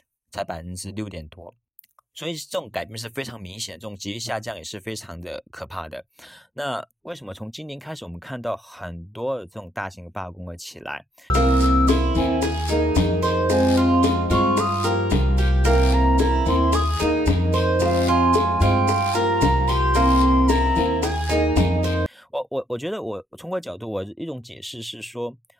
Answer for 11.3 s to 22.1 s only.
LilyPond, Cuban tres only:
\new Staff \with { instrumentName = "Cuban tres" } { \time 4/4 \key c \phrygian \tempo 4 = 112 bes4 e'4 aes'8 ees'4 c''8~ | c''8 f'4 f'4 bes'4 g'8 | bes4 e'4 aes'8 ees'4 c''8~ | c''8 f'4 f'4 bes'4 g'8 |
bes4 e'4 aes'8 ees'4 c''8 | }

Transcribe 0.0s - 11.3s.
才百分之六点多。所以这种改变是非常明显，这种急剧下降也是非常的可怕的。那为什么从今年开始，我们看到很多的这种大型的罢工会起来？